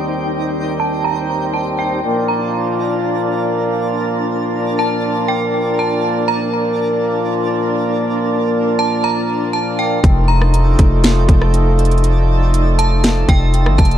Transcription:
<<
  \new Staff \with { instrumentName = "Synth bell" } { \time 4/4 \key bes \major \tempo 4 = 120 r4. a''8 bes''4 a''8 g''8 | r8 bes''8 r2. | r4. a''4 g''4 a''8 | r8 bes''8 r2. |
r4. a''8 bes''4 a''8 g''8 | r8 bes''8 r2. | r4. a''4 g''4 a''8 | }
  \new Staff \with { instrumentName = "Synth texture" } { \time 4/4 \key bes \major << { <ees' g''>1 | a'''1~ | a'''1~ | a'''1~ |
a'''1 | g''1 | a''1 | } \\ { c''1 | <d' bes'>1~ | <d' bes'>1~ | <d' bes'>1~ |
<d' bes'>1 | <ees' a' d''>1~ | <ees' a' d''>1 | } >> }
  \new Staff \with { instrumentName = "Harmonium" } { \clef bass \time 4/4 \key bes \major <ees, ees g c'>1 | <bes, f bes d'>1~ | <bes, f bes d'>1~ | <bes, f bes d'>1~ |
<bes, f bes d'>1 | <f a ees'>1~ | <f a ees'>1 | }
  \new Staff \with { instrumentName = "808-style bass" } { \clef bass \time 4/4 \key bes \major r1 | r1 | r1 | r1 |
r1 | f,,4. f,,4 f,,4.~ | f,,2~ f,,8 f,,8. g,,16 f,,8 | }
  \new DrumStaff \with { instrumentName = "Drums" } \drummode { \time 4/4 r4 r4 r4 r4 | r4 r4 r4 r4 | r4 r4 r4 r4 | r4 r4 r4 r4 |
r4 r4 r4 r4 | <hh bd>8. ss16 hh8 <hh bd>8 <hh sn>8 <hh bd>16 ss16 hh8 hh32 hh32 hh32 hh32 | hh4 hh8 hh8 <hh sn>8 <hh bd>8 hh16 ss16 <hh bd>32 hh32 hh16 | }
>>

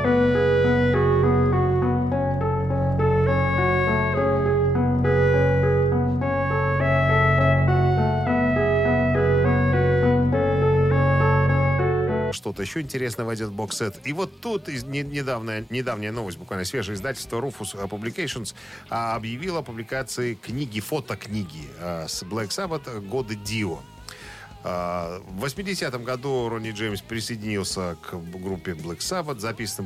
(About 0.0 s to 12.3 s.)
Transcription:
<<
  \new Staff \with { instrumentName = "Clarinet" } { \time 7/8 \key fis \minor \tempo 4 = 102 b'4. fis'8 gis'8 fis'8. r16 | r4. a'8 cis''4. | gis'4 r8 b'4. r8 | cis''4 e''4 e''8 fis''4 |
e''4. b'8 cis''8 b'8. r16 | a'4 cis''4 cis''8 a'8 b'8 | }
  \new Staff \with { instrumentName = "Felt piano" } { \time 7/8 \key fis \minor b8 gis'8 b8 gis'8 b8 fis'8 b8 | cis'8 a'8 cis'8 a'8 cis'8 fis'8 a8 | cis'8 gis'8 b8 gis'8 cis'8 gis'8 b8 | cis'8 a'8 cis'8 a'8 cis'8 fis'8 a8 |
b8 gis'8 b8 gis'8 b8 fis'8 b8 | cis'8 a'8 cis'8 a'8 cis'8 fis'8 a8 | }
  \new Staff \with { instrumentName = "Double bass" } { \clef bass \time 7/8 \key fis \minor fis,,2.~ fis,,8 | fis,,2.~ fis,,8 | fis,,2.~ fis,,8 | fis,,2.~ fis,,8 |
fis,,2.~ fis,,8 | fis,,2.~ fis,,8 | }
>>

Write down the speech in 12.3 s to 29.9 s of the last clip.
что-то еще интересное войдет в боксет. И вот тут из, не, недавняя, недавняя новость, буквально свежее издательство Rufus Publications а, объявило о публикации книги, фотокниги э, с Black Sabbath «Годы Дио». А, В 80-м году Ронни Джеймс присоединился к группе Black Sabbath. Записано